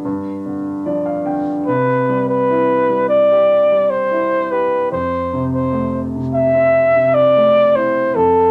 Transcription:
0.05 upright piano G2
0.46 upright piano D3
0.86 upright piano F3 D5
1.06 upright piano F5
1.26 upright piano D3 G5
1.66 upright piano C3, flugelhorn B4
2.09 upright piano G3
2.28 flugelhorn B4
2.50 upright piano E4
2.90 upright piano G3
3.09 flugelhorn D5
3.31 upright piano G4
3.72 upright piano G3
3.90 flugelhorn C5
4.11 upright piano E4
4.51 upright piano G4, flugelhorn B4
4.92 upright piano F2, flugelhorn C5
5.33 upright piano C3
5.54 flugelhorn C5
5.72 upright piano A3
6.15 upright piano C3
6.34 flugelhorn E5
6.55 upright piano C4
6.95 upright piano C3
7.14 flugelhorn D5
7.36 upright piano A3
7.75 upright piano E4, flugelhorn C5
8.15 upright piano F2, flugelhorn A4

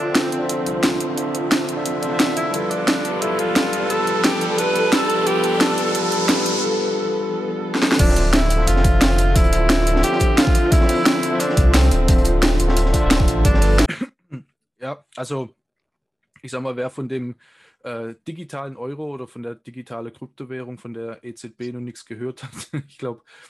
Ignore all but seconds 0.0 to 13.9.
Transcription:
Already playing: tine electric piano D3 F3 D4 F4 C5 E5, string section F3 C4, tenor saxophone D4, riser
0.15 tenor saxophone C4, snare, closed hi-hat
0.32 closed hi-hat
0.38 tine electric piano D3 D4 F4
0.43 tine electric piano C5 E5
0.49 closed hi-hat
0.66 sub bass C2, closed hi-hat
0.83 snare, closed hi-hat
1.00 sub bass D1, closed hi-hat
1.14 sub bass D1, tine electric piano D3 D4 F4, closed hi-hat
1.19 tine electric piano C5 E5
1.35 closed hi-hat
1.52 snare, closed hi-hat
1.69 sub bass D1, closed hi-hat
1.76 tine electric piano D3 D4 F4 C5 E5
1.86 closed hi-hat
2.01 sub bass A1, tine electric piano D3 D4 F4 C5 E5, closed hi-hat
2.08 tine electric piano D3 D4 F4
2.13 tine electric piano C5 E5
2.20 snare, closed hi-hat
2.37 tenor saxophone E4, closed hi-hat
2.50 sub bass G1, string section F3 B3 A4, tine electric piano G3 D4 F4, closed hi-hat
2.55 tine electric piano A4 B4
2.71 tenor saxophone D4, closed hi-hat
2.88 snare, closed hi-hat
3.05 closed hi-hat
3.11 tine electric piano G3 D4 F4
3.15 tine electric piano G3 A4 B4
3.20 sub bass B1, tine electric piano D4 F4 A4, tenor saxophone E4, closed hi-hat
3.25 tine electric piano B4
3.39 tenor saxophone F4, closed hi-hat
3.56 snare, closed hi-hat
3.73 closed hi-hat
3.79 tine electric piano G3 D4 F4
3.84 tine electric piano G3 A4 B4
3.88 sub bass G1, tine electric piano D4 F4 A4, tenor saxophone A4, closed hi-hat
3.93 tine electric piano B4
4.07 closed hi-hat
4.24 tenor saxophone G4, snare, closed hi-hat
4.41 closed hi-hat
4.47 tine electric piano G3 D4 F4
4.52 tine electric piano G3 A4 B4
4.57 tine electric piano D4 F4 A4, tenor saxophone B4, closed hi-hat
4.61 tine electric piano B4
4.76 closed hi-hat
4.92 tenor saxophone A4, snare, closed hi-hat
5.10 closed hi-hat
5.15 tine electric piano G3 D4 F4
5.20 tine electric piano G3 A4 B4
5.25 tine electric piano D4 F4 A4, tenor saxophone G4, closed hi-hat
5.30 tine electric piano B4
5.44 closed hi-hat
5.58 tine electric piano G3 D4 F4, tenor saxophone A4, snare, closed hi-hat
5.62 tine electric piano A4 B4
5.78 closed hi-hat
5.92 tine electric piano G3 D4 F4, closed hi-hat
5.96 tine electric piano A4 B4
6.12 sub bass F1, closed hi-hat
6.26 tine electric piano G3 D4 F4, snare, closed hi-hat
6.30 tine electric piano A4 B4
6.46 sub bass G1, closed hi-hat
7.75 snare
7.82 snare
7.91 snare
7.96 sub bass D1, tine electric piano D3 D4 F4, string section F3 C4, tenor saxophone D4, kick, closed hi-hat, crash
8.01 tine electric piano C5 E5
8.08 snare
8.16 closed hi-hat, open hi-hat
8.33 tenor saxophone E4, snare, closed hi-hat
8.42 snare
8.50 closed hi-hat
8.56 tine electric piano D3 D4 F4
8.61 tine electric piano C5 E5
8.67 sub bass F1, tenor saxophone F4, closed hi-hat
8.76 snare
8.84 kick, closed hi-hat
9.01 snare, closed hi-hat
9.10 closed hi-hat
9.18 closed hi-hat
9.32 sub bass D1, tine electric piano D3 F3 D4, tenor saxophone E4, kick, closed hi-hat
9.37 tine electric piano C5 E5
9.44 closed hi-hat
9.53 closed hi-hat
9.69 snare, closed hi-hat
9.79 snare
9.87 closed hi-hat
9.93 tine electric piano D3 D4 F4, snare
9.97 tine electric piano C5 E5
10.03 tenor saxophone G4, closed hi-hat
10.12 snare
10.20 kick, closed hi-hat
10.37 tenor saxophone F4, snare, closed hi-hat
10.47 kick
10.55 closed hi-hat
10.69 tine electric piano D3 F3 D4, tenor saxophone E4, kick, closed hi-hat
10.73 tine electric piano C5 E5
10.81 snare
10.89 closed hi-hat, open hi-hat
11.05 snare, closed hi-hat
11.15 snare
11.23 closed hi-hat
11.29 tine electric piano D3 D4 F4
11.34 tine electric piano C5 E5
11.40 tenor saxophone D4, closed hi-hat
11.49 snare
11.57 sub bass C2, kick, closed hi-hat
11.74 tenor saxophone C4, snare, closed hi-hat
11.83 closed hi-hat
11.91 sub bass D1, closed hi-hat
12.05 sub bass D1, tine electric piano D3 D4 F4, kick, closed hi-hat
12.10 tine electric piano C5 E5
12.18 closed hi-hat
12.25 closed hi-hat
12.42 snare, closed hi-hat
12.52 snare
12.59 sub bass D1, closed hi-hat
12.67 tine electric piano D3 D4 F4 C5 E5, snare
12.77 closed hi-hat
12.86 snare
12.92 tine electric piano D3 D4 F4 C5 E5, kick, closed hi-hat
13.00 sub bass D1, tine electric piano D3 D4 F4
13.04 tine electric piano C5 E5
13.11 snare, closed hi-hat
13.20 kick
13.28 sub bass A1, closed hi-hat
13.42 sub bass G1, string section F3 B3 A4, tine electric piano G3 D4 F4, tenor saxophone D4, kick, closed hi-hat
13.46 tine electric piano A4 B4
13.54 snare
13.61 closed hi-hat, open hi-hat
13.79 tenor saxophone E4, snare, closed hi-hat

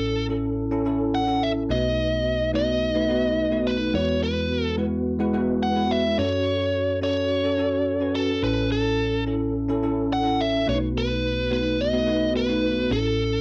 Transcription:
Already playing: tine electric piano A1 A2 C#4 E4 A4, lead electric guitar A4
0.29 tine electric piano C#4 E4 A4
0.71 tine electric piano C#4 E4 A4
0.85 tine electric piano C#4 E4 A4
1.15 lead electric guitar F#5
1.27 tine electric piano C#4 E4 A4
1.43 lead electric guitar E5
1.69 tine electric piano B1 B2 A3 B3 D#4 F#4 B4, lead electric guitar D#5
2.53 tine electric piano A3 B3 D#4 F#4 B4, lead electric guitar D#5
2.95 tine electric piano A3 B3 D#4 F#4 B4
3.09 tine electric piano A3 B3 D#4 F#4 B4
3.51 tine electric piano A3 B3 D#4 F#4 B4
3.67 lead electric guitar B4
3.93 tine electric piano E2 E3 G#3 B3 E4 F#4 B4, lead electric guitar C#5
4.23 lead electric guitar B4
4.63 lead electric guitar A4
4.77 tine electric piano G#3 B3 E4 F#4 B4
5.19 tine electric piano G#3 B3 E4 F#4 B4
5.33 tine electric piano G#3 B3 E4 F#4 B4
5.63 lead electric guitar F#5
5.75 tine electric piano G#3 B3 E4 F#4 B4
5.91 lead electric guitar E5
6.18 tine electric piano F#2 C#4 F#4 A4, lead electric guitar C#5
7.01 tine electric piano C#4 F#4 A4, lead electric guitar C#5
7.44 tine electric piano C#4 F#4 A4
7.58 tine electric piano C#4 F#4 A4
8.00 tine electric piano C#4 F#4 B4
8.15 lead electric guitar A4
8.42 tine electric piano A1 A2 C#4 E4 A4, lead electric guitar B4
8.72 lead electric guitar A4
9.26 tine electric piano C#4 E4 A4
9.69 tine electric piano C#4 E4 A4
9.83 tine electric piano C#4 E4 A4
10.13 lead electric guitar F#5
10.24 tine electric piano C#4 E4 A4
10.41 lead electric guitar E5
10.67 tine electric piano B1 B2 A3 B3 C#4 F#4 B4, lead electric guitar C#5
10.74 tine electric piano D#4
10.98 lead electric guitar B4
11.50 tine electric piano A3 B3 D#4 F#4 B4, lead electric guitar B4
11.81 lead electric guitar D#5
11.93 tine electric piano A3 B3 D#4 F#4 B4
12.06 tine electric piano A3 B3 D#4 F#4 B4
12.37 lead electric guitar B4
12.48 tine electric piano A3 B3 D#4 F#4 B4
12.90 tine electric piano A1 A2 C#4 E4 A4, lead electric guitar A4

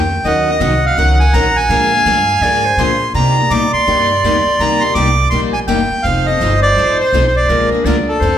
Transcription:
Already playing: upright bass F2, accordion G5
0.24 upright bass D#2, steel-string acoustic guitar D#3 F#3 C#4 D#4 A#4, clarinet D#5, accordion F#5
0.47 steel-string acoustic guitar C#4 D#4 A#4, accordion D#5
0.60 upright bass C2, steel-string acoustic guitar D#3 F#3 C#4 D#4 A#4, clarinet F#5
0.86 accordion F5
0.97 upright bass C#2, steel-string acoustic guitar D#3 F#3 C#4 D#4 A#4, accordion F#5
1.20 accordion G#5
1.33 upright bass A#1, steel-string acoustic guitar D#3 F#3 C#4 D#4 A#4, accordion A#5
1.56 accordion G#5
1.69 upright bass A#2, steel-string acoustic guitar D3 F3 G#3 A#3 D4 F4 G#4 A#4, clarinet F5
1.92 steel-string acoustic guitar A#3 D4 G#4
2.05 upright bass G2, steel-string acoustic guitar D3 F3 G#3 A#3 D4 F4 G#4 A#4
2.41 upright bass G#2, steel-string acoustic guitar D3 F3 G#3 A#3 D4 F4 G#4 A#4, clarinet D5
2.65 clarinet C5
2.77 upright bass A#2, steel-string acoustic guitar D3 F3 G#3 A#3 D4 F4 G#4 A#4, accordion C6
3.14 upright bass C3, steel-string acoustic guitar C3 G3 A#3 D#4 G4, clarinet D5, accordion A#5
3.36 steel-string acoustic guitar A#3 D#4 G4
3.50 upright bass A#2, steel-string acoustic guitar C3 G3 A#3 D#4 G4, accordion D6
3.73 accordion C6, muted upright bass stroke
3.87 upright bass G2, steel-string acoustic guitar C3 G3 A#3 D#4 G4
4.24 upright bass F2, steel-string acoustic guitar C3 G3 A#3 D#4 G4, accordion C6
4.46 muted upright bass stroke
4.59 upright bass D#2, steel-string acoustic guitar C3 G3 A#3 D#4 G4, accordion A#5
4.81 steel-string acoustic guitar A#3 D#4 G4, accordion C6
4.94 upright bass C2, steel-string acoustic guitar C3 G3 A#3 D#4 G4, accordion D6
5.30 upright bass A#1, steel-string acoustic guitar C3 G3 A#3 D#4 G4, accordion C6
5.53 accordion G#5
5.68 upright bass F#1, steel-string acoustic guitar C3 G3 A#3 D#4 G4, accordion G5
5.90 muted upright bass stroke
6.03 upright bass F1, steel-string acoustic guitar F3 C4 D#4 A4, clarinet C5, accordion F5
6.26 steel-string acoustic guitar C4 D#4 A4, accordion D#5
6.40 upright bass G1, steel-string acoustic guitar F3 C4 D#4 A4
6.62 accordion D5
6.76 upright bass A1, steel-string acoustic guitar F3 C4 D#4 A4
7.00 accordion C5
7.12 upright bass B1, steel-string acoustic guitar F3 C4 D#4 A4
7.27 accordion C5
7.36 accordion D5
7.49 upright bass A#1, steel-string acoustic guitar D3 F3 G#3 A#3 D4 F4 G#4 A#4, clarinet A#4
7.71 steel-string acoustic guitar A#3 D4 G#4, muted upright bass stroke
7.84 upright bass D2, steel-string acoustic guitar D3 F3 G#3 A#3 D4 F4 G#4 A#4, accordion A#4, clarinet D5
8.09 accordion A4
8.20 upright bass F2, steel-string acoustic guitar F3 C4 D#4 A4, clarinet C5

